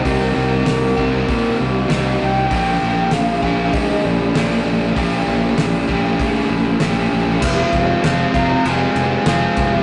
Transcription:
<<
  \new Staff \with { instrumentName = "Soft synth lead" } { \time 4/4 \key bes \mixolydian \tempo 4 = 98 bes'8 bes'2 r4 g''8~ | g''4 f''4 ees''8 d''4 d''8~ | d''2. r4 | r4. bes''8 aes''2 | }
  \new Staff \with { instrumentName = "Overdriven electric guitar" } { \time 4/4 \key bes \mixolydian <c g c' ees' g'>4. <c g c' ees' g'>4. <c g c' ees' g'>4 | <bes, d f bes d' aes'>4. <bes, d f bes d' aes'>4. <bes, d f bes d' aes'>4 | <bes, d f bes d' aes'>4. <bes, d f bes d' aes'>4. <bes, d f bes d' aes'>4 | <f aes c' f'>4 <f aes c' f'>8 <aes c' f'>8 <f aes c' f'>4 <f aes c' f'>4 | }
  \new Staff \with { instrumentName = "Fingered electric bass" } { \clef bass \time 4/4 \key bes \mixolydian c,8 c,8 c,8 c,8 bes,8 c,8 c,8 c,8 | bes,,8 bes,,8 bes,,8 bes,,8 aes,8 bes,,8 bes,,8 bes,,8 | bes,,8 bes,,8 bes,,8 bes,,8 aes,8 bes,,8 bes,,8 bes,,8 | f,,8 f,,8 f,,8 f,,8 f,,8 f,,8 f,,8 f,,8 | }
  \new DrumStaff \with { instrumentName = "Drums" } \drummode { \time 4/4 <hho bd>4 <hho sn>8 bd8 <hho bd>4 <hho sn>4 | <hho bd>4 <hho sn>8 bd8 <hho bd>4 <hho sn>4 | <hho bd>4 <hho sn>8 bd8 <hho bd>4 <hho sn>4 | <cymc bd>8 <cymc bd>8 <cymc sn>8 <cymc bd>8 cymc8 cymc8 <cymc sn>8 <cymc bd>8 | }
>>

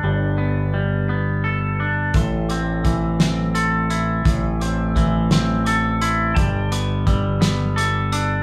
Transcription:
<<
  \new Staff \with { instrumentName = "Glockenspiel" } { \time 6/8 \key a \minor \tempo 4. = 57 r2. | r8 d'''8 e'''4 c'''8 e'''8~ | e'''8 d'''8 e'''4 d'''8 c'''8 | r8 d'''8 e'''4 d'''8 e'''8 | }
  \new Staff \with { instrumentName = "Pedal steel guitar" } { \time 6/8 \key a \minor << { r2. | <e'' c'''>2.~ | <e'' c'''>2. | <g'' a''>2. | } \\ { r2. | a'2.~ | a'2.~ | a'2. | } >> }
  \new Staff \with { instrumentName = "Clean electric guitar" } { \time 6/8 \key a \minor <g b d' a'>8 b8 g8 b8 a'8 d'8 | a,8 c'8 e8 c'8 a'8 e'8 | a,8 c'8 e8 c'8 a'8 e'8 | g8 b8 g8 b8 a'8 d'8 | }
  \new Staff \with { instrumentName = "Fingered electric bass" } { \clef bass \time 6/8 \key a \minor g,,2. | a,,2. | a,,2. | g,,2. | }
  \new DrumStaff \with { instrumentName = "Drums" } \drummode { \time 6/8 r4. r4. | <hh bd>8 hh8 <hh bd>8 <hh sn>8 hh8 hh8 | <hh bd>8 hh8 <hh bd>8 <hh sn>8 hh8 hh8 | <hh bd>8 hh8 <hh bd>8 <hh sn>8 hh8 hh8 | }
>>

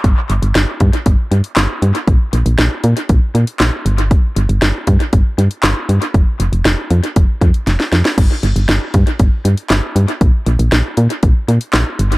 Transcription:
<<
  \new Staff \with { instrumentName = "FM bass" } { \clef bass \time 4/4 \key g \minor \tempo 4 = 118 g,,16 r16 g,,16 g,,16 g,,16 r16 g,16 r16 g,,16 r16 g,16 r16 g,,16 r16 g,16 r16 | bes,,16 r16 bes,,16 bes,,16 bes,,16 r16 bes,16 r16 bes,,16 r16 bes,16 r16 bes,,16 r16 g,,8~ | g,,16 r16 g,,16 g,,16 g,,16 r16 g,16 r16 g,,16 r16 g,16 r16 g,,16 r16 g,16 r16 | f,,16 r16 f,,16 f,,16 f,,16 r16 f,16 r16 f,,16 r16 f,16 r16 f,,16 r16 f,16 r16 |
g,,16 r16 g,,16 g,,16 g,,16 r16 g,16 r16 g,,16 r16 g,16 r16 g,,16 r16 g,16 r16 | bes,,16 r16 bes,,16 bes,,16 bes,,16 r16 bes,16 r16 bes,,16 r16 bes,16 r16 bes,,16 r16 g,,8 | }
  \new DrumStaff \with { instrumentName = "Drums" } \drummode { \time 4/4 <hh bd>8 hh16 hh16 <hh sn>8 <hh bd>16 hh16 <hh bd>8 hh16 hh16 <hc hh sn>8 hh16 hh16 | <hh bd>8 hh16 hh16 <hh sn>8 hh16 hh16 <hh bd>8 hh16 hh16 <hc hh sn>8 hh16 hh16 | <hh bd>8 hh16 hh16 <hh sn>8 <hh bd>16 hh16 <hh bd>8 hh16 hh16 <hc hh sn>8 hh16 hh16 | <hh bd>8 hh16 hh16 <hh sn>8 hh16 hh16 <hh bd>8 <hh bd>16 hh16 <hh sn>16 sn16 <hh sn>16 <hh sn>16 |
<cymc hh bd>8 hh16 hh16 <hh sn>8 <hh bd>16 hh16 <hh bd>8 hh16 hh16 <hc hh sn>8 hh16 hh16 | <hh bd>8 hh16 hh16 <hh sn>8 hh16 hh16 <hh bd>8 hh16 hh16 <hc hh sn>8 hh16 hh16 | }
>>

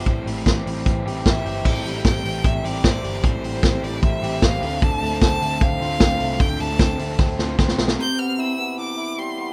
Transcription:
<<
  \new Staff \with { instrumentName = "Violin" } { \time 4/4 \key a \minor \tempo 4 = 151 c''8 r2 r8 e''4 | g''4 g''4 e''8 d''4. | c''4. d''8 e''4 f''4 | a''4 a''4 f''2 |
g''8 a''4. r2 | g'''8 f'''8 e'''4 d'''4 c'''4 | }
  \new Staff \with { instrumentName = "Clean electric guitar" } { \time 4/4 \key a \minor a,8 g8 f'16 g'16 c'8 e8 g'8 c'8 g'8 | a,8 g8 c'8 g8 c'8 g'8 c'8 g8 | a,8 g8 c'8 g8 c'8 g'8 c'8 d8 | d8 a8 c'8 a8 c'8 f'8 c'8 a8 |
d8 a8 c'8 a8 c'8 f'8 c'8 a8 | c8 b8 e'8 b8 e8 e'8 g8 b8 | }
  \new Staff \with { instrumentName = "Overdriven electric guitar" } { \time 4/4 \key a \minor <e g c' e'>8 <a, e g c' e'>4 <a, e g c' e'>8 <e g c' e'>8 <a, e g c' e'>8. <a, e g c' e'>8. | <a, e g c' e'>8. <g c' e'>8. <e g c' e'>4 <e g c' e'>8 <e g c' e'>4 | <a, e g c' e'>8. <g c' e'>8. <e g c' e'>4 <e g c' e'>8 <e g c' e'>8 <d a c' f'>8~ | <d a c' f'>8. <a c' f'>8. <d a c' f'>4 <d a c' f'>8 <d a c' f'>4 |
<d a c' f'>8. <a c' f'>8. <d a c' f'>4 <d a c' f'>8 <d a c' f'>4 | r1 | }
  \new Staff \with { instrumentName = "Picked electric bass" } { \clef bass \time 4/4 \key a \minor a,,8 a,,8 a,,8 a,,8 a,,8 a,,8 a,,8 g,,8 | a,,8 a,,8 a,,8 a,,8 a,,8 a,,8 a,,8 g,,8 | a,,8 a,,8 a,,8 a,,8 a,,8 a,,8 a,,8 d,8~ | d,8 d,8 d,8 d,8 d,8 d,8 d,8 c,8 |
d,8 d,8 d,8 d,8 d,8 d,8 d,8 b,,8 | r1 | }
  \new DrumStaff \with { instrumentName = "Drums" } \drummode { \time 4/4 <hh bd>8 hho8 <hh bd sn>8 hho8 <hh bd>8 hho8 <hh bd sn>8 hho8 | <cymc bd>8 hho8 <hh bd sn>8 hho8 <hh bd>8 hho8 <hh bd sn>8 hho8 | <hh bd>8 hho8 <hh bd sn>8 hho8 <hh bd>8 hho8 <hh bd sn>8 hho8 | <hh bd>8 hho8 <hh bd sn>8 hho8 <hh bd>8 hho8 <hh bd sn>8 hho8 |
<hh bd>8 hho8 <hh bd sn>8 hho8 <bd sn>8 sn8 <bd sn>16 sn16 sn16 sn16 | r4 r4 r4 r4 | }
>>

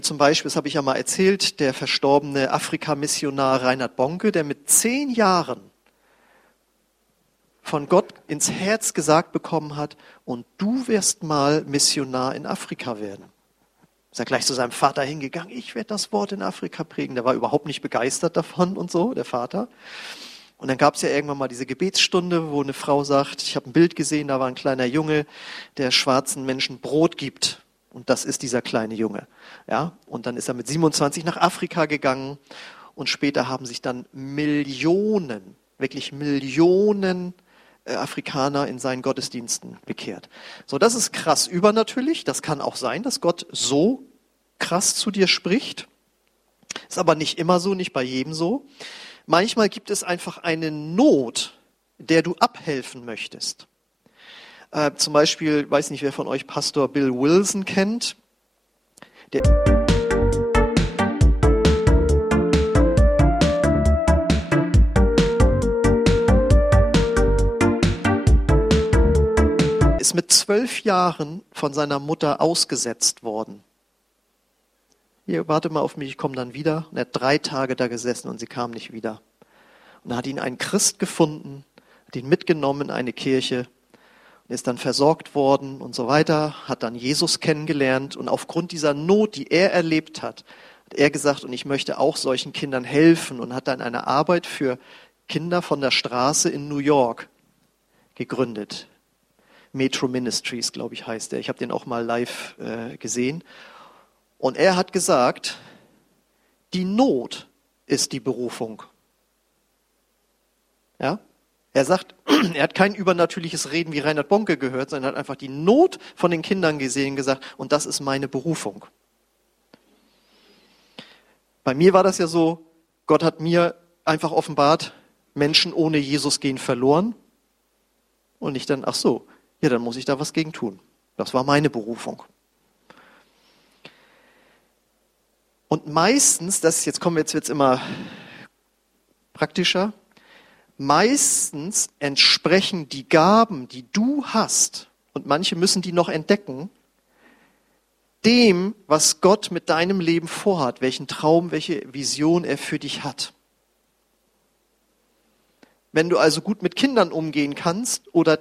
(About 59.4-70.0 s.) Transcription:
<<
  \new Staff \with { instrumentName = "Soft synth lead" } { \time 4/4 \key g \dorian \tempo 4 = 136 d''4 bes'2 r4 | r8 a'4 bes'8 a'4 a'8 c''8 | d''8 f''8 d''8 e''4. r4 | r8 bes'4 c''8 bes'4 bes'8 c''8 |
d''4 bes'2 r4 | r8 a'4 bes'8 a'4 a'8 e''8 | }
  \new Staff \with { instrumentName = "Synth pluck" } { \time 4/4 \key g \dorian r8 <bes d' g'>8 r8 <bes d' g'>8 r8 <bes d' a'>8 r8 <bes d' g'>8 | r8 <f d' e'>8 r8 <f d' e'>8 r8 <f d' f'>8 r8 <f d' e'>8 | r8 <f d' e'>8 r8 <f d' e'>8 r8 <f d' e'>8 r8 <f d' e'>8 | r8 <bes d' g'>8 r8 <bes d' g'>8 r8 <bes d' g'>8 r8 <bes d' g'>8 |
r8 <bes d' g'>8 r8 <bes d' g'>8 r8 <bes d' f'>8 r8 <bes d' g'>8 | r8 <f d' e'>8 r8 <f d' e'>8 r8 <f d' e'>8 r8 <f d' e'>8 | }
  \new Staff \with { instrumentName = "Analog synth bass" } { \clef bass \time 4/4 \key g \dorian g,,16 r16 g,16 r16 g,,16 r16 g,,16 g,,16 g,,16 r16 g,,16 r16 g,,16 r16 g,16 r16 | d,16 r16 d16 r16 d,16 r16 d,16 d,16 d,16 r16 d,16 r16 d,16 r16 d16 r16 | d,16 r16 d16 r16 d,16 r16 d,16 d,16 d,16 r16 d,16 r16 d,16 r16 d16 r16 | g,,16 r16 g,16 r16 g,,16 r16 g,,16 g,,16 g,,16 r16 g,,16 r16 g,,16 r16 g,16 r16 |
g,,16 r16 g,16 r16 g,,16 r16 g,,16 g,,16 g,,16 r16 g,,16 r16 g,,16 r16 g,16 r16 | d,16 r16 d16 r16 d,16 r16 d,16 d,16 d,16 r16 d,16 r16 d,16 r16 d16 r16 | }
  \new DrumStaff \with { instrumentName = "Drums" } \drummode { \time 4/4 <hh bd>8 <hh bd>8 <hh sn>8 hh8 hh8 hh8 <hh sn>8 hh8 | <hh bd>8 <hh bd>8 <hh sn>8 <hh bd>8 hh8 hh8 <hh sn>8 <hh bd>8 | <hh bd>8 <hh bd>8 <hh sn>8 hh8 hh8 hh8 <hh sn>8 hh8 | <hh bd>8 <hh bd>8 <hh sn>8 <hh bd>8 hh8 hh8 <hh sn>8 <hh bd>8 |
<hh bd>8 <hh bd>8 <hh sn>8 hh8 hh8 hh8 <hh sn>8 hh8 | <hh bd>8 <hh bd>8 <hh sn>8 <hh bd>8 hh8 hh8 <hh sn>8 <hh bd>8 | }
>>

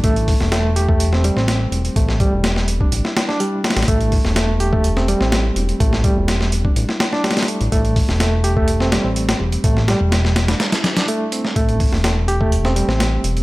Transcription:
<<
  \new Staff \with { instrumentName = "Reed electric piano" } { \time 4/4 \key c \major \tempo 4 = 125 a16 r8. a8 g'16 a8 c'16 g16 c'16 r4 | a8 g16 r4 d'16 r16 e'8 d'16 g16 r16 a16 r16 | a16 r8. a8 g'16 a8 c'16 g16 c'16 r4 | a8 g16 r4 d'16 r16 e'8 d'16 g16 r16 a16 r16 |
a16 r8. a8 g'16 a8 c'16 g16 c'16 r4 | a8 g16 r4 d'16 r16 e'16 r16 d'16 a16 r16 c'16 r16 | a16 r8. a8 g'16 a8 c'16 g16 c'16 r4 | }
  \new Staff \with { instrumentName = "Analog synth bass" } { \clef bass \time 4/4 \key c \major a,,8. e,,2 a,,8. e,,16 r16 | a,,8. e,,4~ e,,16 a,,16 r4. a,,16 | a,,8. e,,2 a,,8. e,,16 r16 | a,,8. e,,4~ e,,16 a,,16 r4. a,,16 |
a,,8. e,,2 a,,8. e,,16 r16 | a,,8. e,,4~ e,,16 r2 | a,,8. e,,2 a,,8. e,,16 r16 | }
  \new DrumStaff \with { instrumentName = "Drums" } \drummode { \time 4/4 <hh bd>16 hh16 <hho bd>16 sn16 <hh sn>8 hh16 bd16 hh16 sn16 hh16 sn16 <hh sn>8 hh16 hh16 | <hh bd>16 sn16 <hh bd>8 <hh sn>16 sn16 hh16 bd16 hh16 sn16 <hh sn>16 sn16 hh8 <hh sn>32 <hh sn>32 <hh sn>32 <hh sn>32 | <hh bd>16 hh16 <hho bd>16 sn16 <hh sn>8 hh16 bd16 hh16 sn16 hh16 sn16 <hh sn>8 hh16 hh16 | <hh bd>16 sn16 <hh bd>8 <hh sn>16 sn16 hh16 bd16 hh16 sn16 <hh sn>16 sn16 <hh sn>32 <hh sn>32 <hh sn>32 <hh sn>32 hh16 hh16 |
<hh bd>16 hh16 <hho bd>16 sn16 <hh sn>8 hh16 bd16 hh16 sn16 <hh sn>8 hh16 <hh sn>8 hh16 | <hh bd>16 sn16 <hh sn>8 <hh sn>16 sn16 <hh sn>16 <hh sn>16 <hh sn>16 <hh sn>16 <hh sn>16 <hh sn>16 hh8 hh16 sn16 | <hh bd>16 hh16 <hho bd>16 sn16 <hh sn>8 hh16 bd16 hh16 sn16 hh16 sn16 <hh sn>8 hh16 hh16 | }
>>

